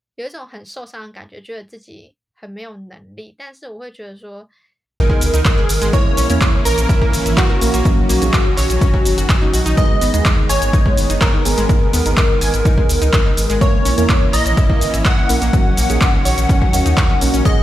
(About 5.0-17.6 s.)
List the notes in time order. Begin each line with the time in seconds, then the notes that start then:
Already playing: D#3 G#3 B3 A#4 A#5
5.10 G#3, kick
5.21 C#2, open hi-hat, shaker
5.34 C#2 D#4, closed hi-hat, shaker
5.45 kick, clap, closed hi-hat, shaker
5.58 G#4
5.69 G#1, open hi-hat, shaker
5.82 G#1 G#3, closed hi-hat, shaker
5.93 E3 A#3 C#4 E4 A#4 C#5 C#6, kick, closed hi-hat, shaker
6.17 A#1 C#4, open hi-hat, shaker
6.30 E2 A#3 C#4 E4 A#4, closed hi-hat, shaker
6.41 E4, kick, clap, closed hi-hat, shaker
6.65 A#1 A#4 A#5, open hi-hat, shaker
6.78 A#1, closed hi-hat, shaker
6.89 E4, kick, closed hi-hat, shaker
7.02 A#3, kick
7.13 G#1, open hi-hat, shaker
7.26 G#1 E4, closed hi-hat, shaker
7.37 F#4 F#5, kick, clap, closed hi-hat, shaker
7.50 A#4
7.61 A#1 A#3 C#4 E4 A#4, open hi-hat, shaker
7.74 A#1 A#3, closed hi-hat, shaker
7.85 D#3 F#3 A#3 C#4 D#4 F#4, kick, closed hi-hat, shaker
8.09 A#1 A#3, open hi-hat, shaker
8.22 A#1 A#3 C#4 D#4 G#4, closed hi-hat, shaker
8.33 C#4, kick, clap, closed hi-hat, shaker
8.57 A#1 C#5, clap, open hi-hat, shaker
8.70 A#1, closed hi-hat, shaker
8.81 C#4, kick, closed hi-hat, shaker
8.94 F#3, kick
9.05 F#1, open hi-hat, shaker
9.18 F#1 F#4, closed hi-hat, shaker
9.29 C#4, kick, clap, closed hi-hat, shaker
9.42 D#4
9.53 A#1 F#4, open hi-hat, shaker
9.66 A#1 D#4, closed hi-hat, shaker
9.77 G#3 B3 D#4 G#4 D#5 D#6, kick, closed hi-hat, shaker
10.01 G#1 B3, open hi-hat, shaker
10.14 D#2 G#3 B3 D#4 G#4, closed hi-hat, shaker
10.25 D#4, kick, clap, closed hi-hat, shaker
10.49 G#1 C#5 G#5 C#6, open hi-hat, shaker
10.62 G#1, closed hi-hat, shaker
10.73 D#4, kick, closed hi-hat, shaker
10.86 G#3, kick
10.97 F#1, open hi-hat, shaker
11.10 F#1 D#4, closed hi-hat, shaker
11.21 A#4 A#5, kick, clap, closed hi-hat, shaker
11.34 D#4
11.45 G#1 G#3 B3 D#4 G#4, open hi-hat, shaker
11.58 G#1 G#3, closed hi-hat, shaker
11.69 G#3 B3 D#4 G#4, kick, closed hi-hat, shaker
11.93 D#2 B3, open hi-hat, shaker
12.06 G#1 G#3 B3 D#4 A#4, closed hi-hat, shaker
12.17 D#4, kick, clap, closed hi-hat, shaker
12.41 G#1 G#5, open hi-hat, shaker
12.54 G#1, closed hi-hat, shaker
12.65 D#4, kick, closed hi-hat, shaker
12.78 G#3, kick
12.89 C#2, open hi-hat, shaker
13.02 C#2 D#4, closed hi-hat, shaker
13.13 kick, clap, closed hi-hat, shaker
13.26 D#4
13.37 G#1, open hi-hat, shaker
13.50 G#1 G#3, closed hi-hat, shaker
13.61 E3 A#3 C#4 E4 A#4 C#5 C#6, kick, closed hi-hat, shaker
13.85 A#1 C#4, open hi-hat, shaker
13.98 E2 A#3 C#4 E4 A#4, closed hi-hat, shaker
14.09 E4, kick, clap, closed hi-hat, shaker
14.33 A#1 D#5 A#5 D#6, open hi-hat, shaker
14.46 A#1, closed hi-hat, shaker
14.57 E4, kick, closed hi-hat, shaker
14.70 A#3, kick
14.81 G#1, open hi-hat, shaker
14.94 G#1 E4, closed hi-hat, shaker
15.05 F#5 F#6, kick, clap, closed hi-hat, shaker
15.18 E4
15.29 A#1 A#3 C#4 E4 A#4, open hi-hat, shaker
15.42 A#1 A#3, closed hi-hat, shaker
15.53 D#3 F#3 A#3 C#4 D#4 F#4, kick, closed hi-hat, shaker
15.77 A#1 A#3, open hi-hat, shaker
15.90 A#1 A#3 C#4 D#4 G#4, closed hi-hat, shaker
16.01 C#4, kick, clap, closed hi-hat, shaker
16.25 A#1 C#5, open hi-hat, shaker
16.38 A#1, closed hi-hat, shaker
16.49 C#4, kick, closed hi-hat, shaker
16.62 F#3, kick
16.73 D#2 A#3 C#4 D#4 F#4, open hi-hat, shaker
16.86 D#2 D#4, closed hi-hat, shaker
16.97 kick, clap, closed hi-hat, shaker
17.10 C#4
17.21 A#1 A#3 C#4 D#4 F#4, open hi-hat, shaker
17.34 A#1 C#4, closed hi-hat, shaker
17.45 D#3 G#3 B3 D#4 G#4 D#5 D#6, kick, closed hi-hat, shaker